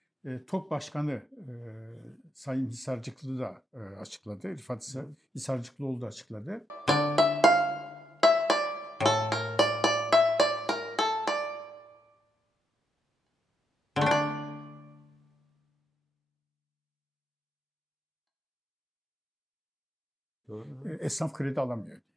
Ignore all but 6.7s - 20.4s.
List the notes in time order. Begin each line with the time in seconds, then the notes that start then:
Already playing: D5
6.88 D3 D5
7.18 E5
7.44 F5
8.23 E5
8.50 D5
9.00 A2
9.06 A4
9.32 A#4
9.59 D5
9.84 D5
10.12 E5
10.40 D5
10.69 A#4
10.99 A4
11.27 D5
13.96 D3
14.01 A3
14.06 D4
14.11 D5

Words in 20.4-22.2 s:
Doğru. E, esnaf kredi alamıyor.